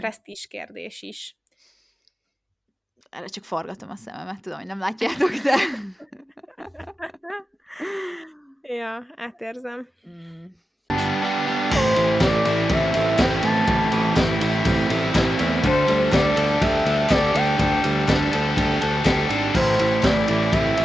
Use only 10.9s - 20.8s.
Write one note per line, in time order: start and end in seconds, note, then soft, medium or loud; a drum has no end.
10.90 11.11 G1 medium
10.90 11.23 G2 medium
10.90 11.23 D3 medium
10.90 11.44 A5 loud
10.97 11.22 G3 medium
10.97 11.22 B3 medium
10.97 11.22 D4 medium
10.97 11.24 G4 medium
10.97 closed hi-hat medium
11.22 11.70 G2 medium
11.22 11.70 D3 medium
11.22 11.71 G3 medium
11.22 11.71 B3 loud
11.22 11.71 D4 loud
11.22 11.46 G4 medium
11.47 11.71 G3 medium
11.47 11.71 B3 medium
11.47 11.71 D4 medium
11.47 11.70 G4 medium
11.71 11.92 A1 medium
11.71 13.18 A2 medium
11.71 12.20 E3 loud
11.71 12.21 A3 loud
11.71 12.22 C4 loud
11.71 12.22 E4 loud
11.71 12.19 C5 medium
11.71 kick loud
11.71 crash loud
11.96 12.17 A1 medium
11.96 13.19 E3 medium
11.96 ride medium
12.20 12.41 A1 medium
12.20 13.19 E3 medium
12.20 12.47 A3 medium
12.20 12.46 C4 medium
12.20 12.45 E4 medium
12.20 12.63 D5 medium
12.20 kick loud
12.20 snare loud
12.20 clap medium
12.20 ride medium
12.45 12.66 A1 medium
12.45 13.19 A3 medium
12.45 13.18 C4 medium
12.45 13.19 E4 medium
12.45 ride medium
12.63 12.74 D5 medium
12.69 12.90 A1 medium
12.69 13.18 C4 medium
12.69 13.22 E5 medium
12.69 kick loud
12.69 ride medium
12.94 13.15 A1 medium
12.94 14.17 E4 medium
12.94 ride medium
13.18 13.39 A1 medium
13.18 13.66 A2 medium
13.18 13.67 E3 medium
13.18 13.45 A3 loud
13.18 13.43 C4 loud
13.18 13.42 E4 loud
13.18 13.44 G5 medium
13.18 kick loud
13.18 snare loud
13.18 clap medium
13.18 ride loud
13.43 13.63 A1 medium
13.43 13.69 A3 medium
13.43 13.68 C4 medium
13.43 13.69 E4 medium
13.43 14.13 A5 loud
13.43 ride medium
13.67 13.88 A1 medium
13.67 14.41 A2 medium
13.67 14.16 E3 medium
13.67 14.17 A3 loud
13.67 14.17 C4 loud
13.67 14.18 E4 loud
13.67 kick loud
13.67 ride medium
13.92 14.13 A1 medium
13.92 15.15 E3 medium
13.92 ride medium
14.16 14.37 A1 loud
14.16 14.66 E3 medium
14.16 14.43 A3 medium
14.16 14.42 C4 medium
14.16 14.41 E4 medium
14.16 kick loud
14.16 snare loud
14.16 clap medium
14.16 ride medium
14.41 14.61 A1 medium
14.41 15.15 A3 medium
14.41 15.15 C4 medium
14.41 15.15 E4 medium
14.41 ride medium
14.65 14.85 A1 loud
14.65 15.14 C4 medium
14.65 kick loud
14.65 ride loud
14.90 15.10 A1 medium
14.90 15.64 E4 medium
14.90 ride medium
15.14 15.34 A1 loud
15.14 15.62 A2 medium
15.14 15.63 E3 loud
15.14 15.40 A3 medium
15.14 15.39 C4 loud
15.14 15.38 E4 loud
15.14 kick loud
15.14 snare loud
15.14 clap medium
15.14 ride loud
15.39 15.59 E2 medium
15.39 15.64 A3 medium
15.39 15.63 C4 medium
15.39 15.62 E4 medium
15.39 ride medium
15.63 15.83 D2 medium
15.63 17.08 D3 medium
15.63 16.12 G3 medium
15.63 16.13 D4 loud
15.63 16.14 G4 loud
15.63 16.15 A4 loud
15.63 16.11 C5 medium
15.63 kick medium
15.63 ride medium
15.87 16.08 D2 medium
15.87 17.10 G3 medium
15.87 ride medium
16.12 16.32 D2 loud
16.12 17.09 G3 medium
16.12 16.39 D4 medium
16.12 16.38 G4 medium
16.12 16.37 A4 medium
16.12 16.63 D5 medium
16.12 kick loud
16.12 snare loud
16.12 clap medium
16.12 ride medium
16.37 16.57 D2 medium
16.37 17.09 D4 medium
16.37 17.09 G4 medium
16.37 17.11 A4 medium
16.37 ride medium
16.61 16.81 D2 medium
16.61 17.09 G4 medium
16.61 17.10 E5 loud
16.61 kick loud
16.61 ride medium
16.85 17.05 D2 medium
16.85 18.33 A4 medium
16.85 ride medium
17.09 17.30 D2 medium
17.09 17.57 D3 loud
17.09 17.57 G3 medium
17.09 17.35 D4 loud
17.09 17.34 G4 loud
17.09 17.34 A4 loud
17.09 17.37 D5 medium
17.09 kick loud
17.09 snare loud
17.09 clap medium
17.09 ride medium
17.34 17.54 D2 medium
17.34 17.58 D4 medium
17.34 17.58 G4 medium
17.34 17.60 A4 medium
17.34 18.09 G5 loud
17.34 snare soft
17.34 ride medium
17.58 17.79 D2 medium
17.58 18.32 D3 medium
17.58 18.06 G3 loud
17.58 18.07 D4 loud
17.58 18.07 G4 loud
17.58 18.09 A4 loud
17.58 kick loud
17.58 ride medium
17.84 18.04 D2 medium
17.84 19.06 G3 medium
17.84 ride medium
18.07 18.28 D2 medium
18.07 18.57 G3 medium
18.07 18.32 D4 medium
18.07 18.31 G4 medium
18.07 18.31 A4 medium
18.07 kick loud
18.07 snare loud
18.07 clap medium
18.07 ride medium
18.32 18.53 D2 medium
18.32 19.05 D4 soft
18.32 19.05 G4 medium
18.32 19.06 A4 medium
18.32 ride medium
18.57 18.77 D2 medium
18.57 19.05 G4 medium
18.57 kick loud
18.57 ride loud
18.81 19.02 D2 medium
18.81 20.85 A4 medium
18.81 ride medium
19.04 19.25 D2 medium
19.04 19.52 D3 medium
19.04 19.53 G3 medium
19.04 19.30 D4 loud
19.04 19.29 G4 loud
19.04 19.28 A4 loud
19.04 kick loud
19.04 snare loud
19.04 clap loud
19.04 ride medium
19.29 19.50 G#1 medium
19.29 19.54 D4 medium
19.29 19.53 G4 medium
19.29 20.85 A4 medium
19.29 ride medium
19.54 19.75 A1 medium
19.54 20.85 A2 medium
19.54 20.03 E3 medium
19.54 20.04 A3 loud
19.54 20.04 C4 medium
19.54 20.06 E4 loud
19.54 20.06 C5 medium
19.54 kick loud
19.54 crash medium
19.79 20.00 A1 medium
19.79 20.85 E3 medium
19.79 ride medium
20.03 20.24 A1 loud
20.03 20.85 E3 medium
20.03 20.29 A3 medium
20.03 20.28 C4 medium
20.03 20.28 E4 medium
20.03 20.54 D5 loud
20.03 kick loud
20.03 snare loud
20.03 clap medium
20.03 ride medium
20.28 20.48 A1 medium
20.28 20.85 A3 medium
20.28 20.85 C4 medium
20.28 20.85 E4 medium
20.28 ride medium
20.52 20.72 A1 medium
20.52 20.85 C4 medium
20.52 20.85 E5 loud
20.52 kick loud
20.52 ride medium
20.77 20.85 A1 medium
20.77 20.85 E4 medium
20.77 ride medium